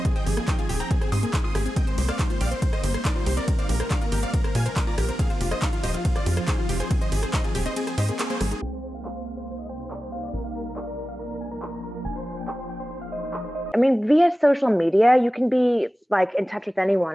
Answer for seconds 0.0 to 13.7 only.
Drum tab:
RD |----------------|x-x-x-x-x-x-x-x-|x-x-x-x-x-x-x-x-|x-x-x-x-x-x-x-x-|
HH |xxoxxxoxxxoxx-ox|xxoxxxoxxxoxx-ox|xxoxxxoxxxoxx-ox|xxoxxxoxxxoxx-ox|
CP |----x-------x---|----x-------x---|----x-------x---|----x-------x---|
SD |---r-----r----r-|---r-----r-r----|---r-----r----r-|---r-----r-r----|
BD |o---o---o---o---|o---o---o---o---|o---o---o---o---|o---o---o---o---|

RD |x-x-x-x-x-x-x-x-|----------------|----------------|----------------|
HH |xxoxxxoxxxoxxxox|----------------|----------------|----------------|
CP |----x-------x---|----x-------x---|----x-------x---|----x-------x---|
SD |---r-----r----r-|----------------|----------------|----------------|
BD |o---o-----------|----------------|----------------|----------------|